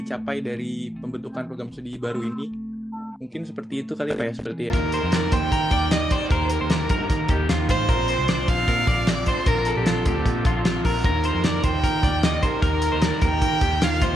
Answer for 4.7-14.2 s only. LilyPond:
<<
  \new Staff \with { instrumentName = "Violin" } { \time 4/4 \key ees \lydian \tempo 4 = 152 bes'4. g''4. ees''8 d''8 | c''8 bes'2 r4 c''8~ | c''4. f''4. d''8 c''8 | bes'8 a'2 r4 bes'8~ |
bes'4. g''4. ees''8 bes'8~ | bes'4. g''4. f''8 c''8 | }
  \new Staff \with { instrumentName = "Clean electric guitar" } { \time 4/4 \key ees \lydian bes'8 c''8 d''8 c''8 bes'8 d''4 c''8 | bes'8. c''16 d''8 bes'4 g'8 f'8 f'8 | bes'8 c''8 d''8 c''8 bes'8 d''4 c''8 | bes'8. g'16 f'8 g'4 f'8 f'8 bes'8 |
bes'8 c''8 d''8 c''8 bes'8 d''4 c''8 | bes'8. c''16 d''8 bes'4 g'8 f'8 f'8 | }
  \new Staff \with { instrumentName = "Overdriven electric guitar" } { \time 4/4 \key ees \lydian <ees g bes ees'>8. <g bes ees'>4 <g bes ees'>8. <ees g bes ees'>8 <ees g bes ees'>8 <ees g bes ees'>8 | <ees g bes ees'>8. <g bes ees'>4 <g bes ees'>8. <ees g bes ees'>8 <ees g bes ees'>8 <ees g bes ees'>8 | <bes, d f c' d'>8. <f c' d'>4 <f c' d'>8. <d f c' d'>8 <d f c' d'>8 <d f c' d'>8 | <bes, d f c' d'>8. <f c' d'>4 <f c' d'>8. <d f c' d'>8 <d f c' d'>8 <d f c' d'>8 |
<ees g bes ees'>8. <g bes ees'>4 <g bes ees'>8. <ees g bes ees'>8 <ees g bes ees'>8 <ees g bes ees'>8 | <ees g bes ees'>8. <g bes ees'>4 <g bes ees'>8. <ees g bes ees'>8 <ees g bes ees'>8 <ees g bes ees'>8 | }
  \new Staff \with { instrumentName = "Picked electric bass" } { \clef bass \time 4/4 \key ees \lydian ees,8. f,8. ees,8 ees8 ees,4 r8 | ees,8. ees,8. g,8 ees8 ees,8 ees,8 a,,8 | bes,,8. c,8. bes,,8 bes,8 bes,,4 r8 | bes,,8. bes,,8. d,8 bes,8 bes,,4 bes,,8 |
ees,8. f,8. ees,8 ees8 ees,4 r8 | ees,8. ees,8 r16 ees,8 ees8 ees,8 ees,8 ees,8 | }
  \new DrumStaff \with { instrumentName = "Drums" } \drummode { \time 4/4 <hh bd>8 hh8 <hh sn>8 <hh bd>8 <hh bd>8 <hh bd>8 <hh sn>8 <hh bd>8 | <hh bd>8 hh8 <hh sn>8 <hh bd>8 <hh bd>8 <hh bd>8 <hh sn>8 <hh bd>8 | <hh bd>8 hh8 <hh sn>8 <hh bd>8 <hh bd>8 <hh bd>8 <hh sn>8 <hh bd>8 | <hh bd>8 hh8 <hh sn>8 <hh bd>8 <hh bd>8 <hh bd>8 <hh sn>8 <hho bd>8 |
<hh bd>8 hh8 <hh sn>8 <hh bd>8 <hh bd>8 <hh bd>8 <hh sn>8 <hh bd>8 | <hh bd>8 hh8 <hh sn>8 <hh bd>8 <hh bd>8 <hh bd>8 <hh sn>8 <hh bd>8 | }
>>